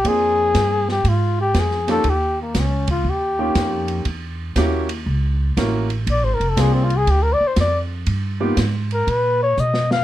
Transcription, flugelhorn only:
X:1
M:4/4
L:1/16
Q:"Swing" 1/4=120
K:Eb
V:1 name="Flugelhorn"
A6 G2 F2 G2 A2 =A2 | G2 B,2 _D2 F2 G8 | z16 | d c B =A _A C F A G B d c d2 z2 |
z6 ^A2 =B2 _d2 ^d2 f2 |]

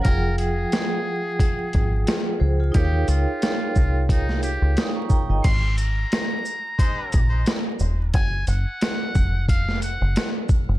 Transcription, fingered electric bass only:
X:1
M:4/4
L:1/16
Q:"Swing 16ths" 1/4=89
K:Ab
V:1 name="Fingered electric bass" clef=bass
F,,,4 z6 A,,,2 z2 D,,2 | E,,2 D,, z3 C,,4- C,, D,, z3 G,,, | A,,,4 z6 B,,,2 z2 E,,,2 | _G,,,2 G,,, z3 F,,,4- F,,, G,,, z3 G,,, |]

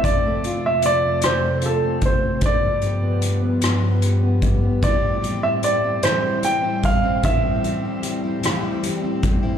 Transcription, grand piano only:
X:1
M:6/8
L:1/16
Q:3/8=50
K:Am
V:1 name="Grand piano"
d3 e d2 c2 A2 c2 | d4 z8 | d3 e d2 c2 g2 f2 | e4 z8 |]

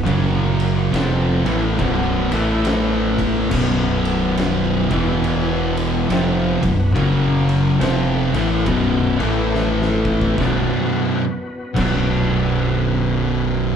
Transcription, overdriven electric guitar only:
X:1
M:4/4
L:1/8
Q:"Swing" 1/4=70
K:Ador
V:1 name="Overdriven electric guitar" clef=bass
[F,,^C,F,]2 [^E,,=C,^E,] [A,,=E,A,] [B,,,F,,B,,] [A,,E,A,]3 | [B,,,F,,B,,]3 [E,,B,,E,]3 [^E,,C,^E,] [B,,,F,,] | [F,,^C,F,]2 [^E,,=C,^E,] [A,,=E,A,] [B,,,F,,B,,] [A,,E,A,]3 | [B,,,F,,B,,F,D] z2 [B,,,F,,B,,F,D]4- [B,,,F,,B,,F,D] |]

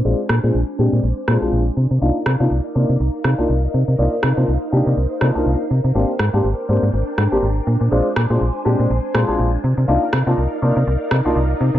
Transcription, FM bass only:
X:1
M:4/4
L:1/16
Q:"Swing 16ths" 1/4=122
K:Cm
V:1 name="FM bass" clef=bass
B,,, z B,, B,, B,,, z B,, B,, B,,, z B,, B,,, B,,, z C, C, | C,, z C, C, C,, z C, C, C,, z C, C,, C,, z C, C, | C,, z C, C, C,, z C, C, C,, z C, C,, C,, z C, C, | A,,, z A,, A,, A,,, z A,, A,, A,,, z A,, A,,, A,,, z B,, B,, |
B,,, z B,, B,, B,,, z B,, B,, B,,, z B,, B,,, B,,, z C, C, | C,, z C, C, C,, z C, C, C,, z C, C,, C,, z C, C, |]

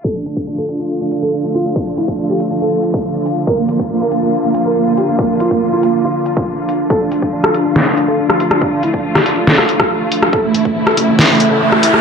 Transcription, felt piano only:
X:1
M:4/4
L:1/16
Q:1/4=140
K:Dm
V:1 name="Felt piano"
A D D z D A D D z D D A D D F D | D D E D D G D D A6- A z | B B, B, z B, B B, B, z B, z B B, B, G B, | B, B, F B, B, F B, B, F6- F z |
A D D z D A D D z D D A D D F D | D D E D D G D D A6- A z | A A, A, z A, A A, A, z A, A, A A, A, E A, |]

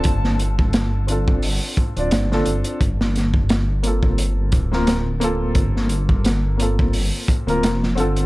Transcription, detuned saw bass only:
X:1
M:4/4
L:1/16
Q:"Swing 16ths" 1/4=87
K:Gm
V:1 name="Detuned saw bass" clef=bass
G,,,8 G,,, z2 D,,, G,,,2 G,,, z | G,,,8- G,,,2 D,,,6 | G,,,8 G,,, z2 D,,, F,,,2 G,,,2 |]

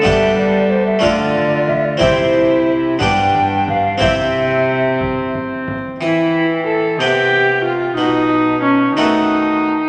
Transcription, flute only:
X:1
M:6/8
L:1/16
Q:3/8=61
K:Ephr
V:1 name="Flute"
e2 d2 c e d4 e d | c4 z2 g4 f2 | e6 z6 | g6 g6 |
a6 a6 |]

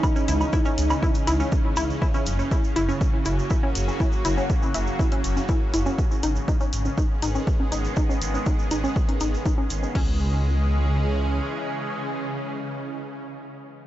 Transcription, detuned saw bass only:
X:1
M:4/4
L:1/8
Q:1/4=121
K:C#dor
V:1 name="Detuned saw bass" clef=bass
z C,, z C,, z C,, z C,, | z F,,, z F,,, z F,,, z F,,, | z F,,, z F,,, z F,,, z F,,, | z G,,, z G,,, z G,,, z G,,, |
z G,,, z G,,, z G,,, z G,,, | C,,6 z2 | z8 |]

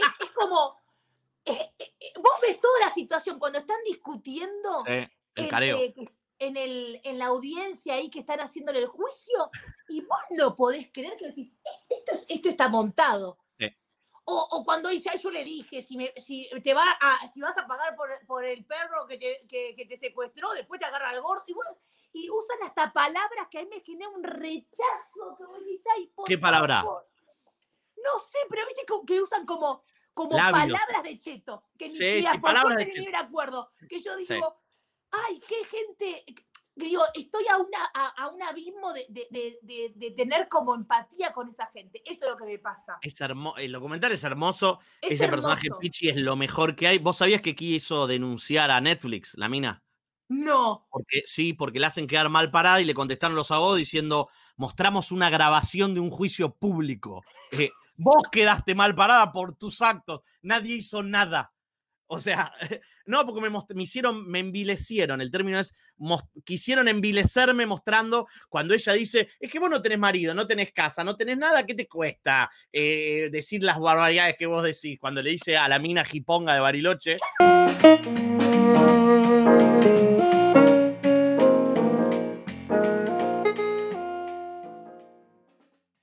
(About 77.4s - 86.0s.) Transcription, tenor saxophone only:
X:1
M:4/4
L:1/8
Q:"Swing" 1/4=167
K:Bbdor
V:1 name="Tenor saxophone"
F z E B,4- B,- | B,4- B, A,2 F- | F D2 z D2 C2 | B,3 z2 A,2 F- |
F A A2 F4- | F6 z2 |]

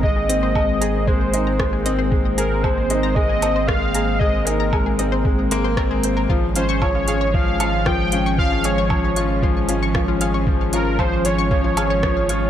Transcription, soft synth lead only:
X:1
M:4/4
L:1/8
Q:1/4=115
K:Ab
V:1 name="Soft synth lead"
e4 c3 z | z B c2 e2 f2 | e B3 z4 | z c d2 f2 g2 |
f d3 z4 | z B c d4- d |]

